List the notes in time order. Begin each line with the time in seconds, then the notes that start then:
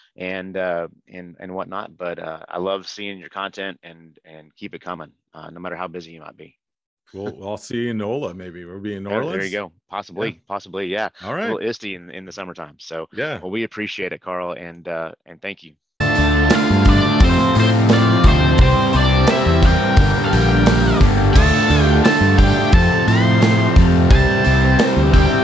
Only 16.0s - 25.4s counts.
Already playing: D3 A3 D4 F4 A4 A5
16.15 D2 D3 A3 D4 F4, open hi-hat
16.50 D3 A3 D4 F4, snare, open hi-hat
16.55 F5
16.70 G2
16.85 D3 A3 D4 F4, kick, open hi-hat
16.89 D5
17.20 F2 C3 F3 A3 C4 F4, kick, open hi-hat
17.24 C5
17.39 snare
17.55 F2 A2 C3 F3 A3 C4 F4, open hi-hat
17.59 C4 C5
17.89 F2 C3 F3 A3 C4 F4, snare, open hi-hat
17.93 D5
18.24 D2 F2 C3 F3 A3 C4 F4 C5, kick, snare, open hi-hat
18.28 C4
18.58 C2 C3 E3 G3 C4 G4 C5, kick, open hi-hat
18.63 C4
18.93 C2 C3 E3 G3 C4 G4 D5, open hi-hat
18.98 D4
19.27 C3 E3 G3 C4 E4 G4 E5, snare, open hi-hat
19.46 E2
19.63 C3 E3 G3 C4 G4 G5, kick, open hi-hat
19.68 A#4
19.97 G1 G2 D3 G3 A#3 D4 G4, kick, open hi-hat
20.24 A4 F5
20.31 A#1 G2 D3 G3 A#3 D4 G4 G5, open hi-hat
20.36 A#4
20.66 G2 D3 G3 A#3 D4 G4, snare, open hi-hat
21.01 G1 G2 D3 G3 A#3 D4 G4, kick, snare, open hi-hat
21.33 D2 D3 A3 D4 A5, kick, crash
21.37 F4 A4
21.70 D2 D3 A3 D4 F4, open hi-hat
21.82 G4 G5
22.03 D3 A3 D4 F4 A4 A5, snare, open hi-hat
22.21 G2
22.38 D3 A3 D4 F4 G4 G5, kick, open hi-hat
22.72 F2 C3 F3 A3 C4 F4 A4 A5, kick, open hi-hat
23.07 F2 A2 C3 F3 A3 C4 F4 C5 C6, open hi-hat
23.41 F2 C3 F3 A3 C4 F4, snare, open hi-hat
23.76 F2 C3 F3 A3 C4 F4, kick, snare, open hi-hat
24.10 C2 C3 E3 G3 C4 E4 C5 A5, kick, open hi-hat
24.43 C2 C3 E3 G3 C4 E4, open hi-hat
24.78 C3 E3 G3 C4 E4, snare, open hi-hat
24.96 D2
25.12 C3 E3 G3 C4 E4 G4 G5, kick, open hi-hat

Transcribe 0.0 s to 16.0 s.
and and and whatnot. But I love seeing your content and and keep it coming, no matter how busy you might be. Well, I'll see you in NOLA. Maybe we'll be in Orleans. There you go. Possibly, yeah. possibly. Yeah. All right. A little ISTE in, in the summertime. So yeah. Well, we appreciate it, Carl, and uh, and thank you.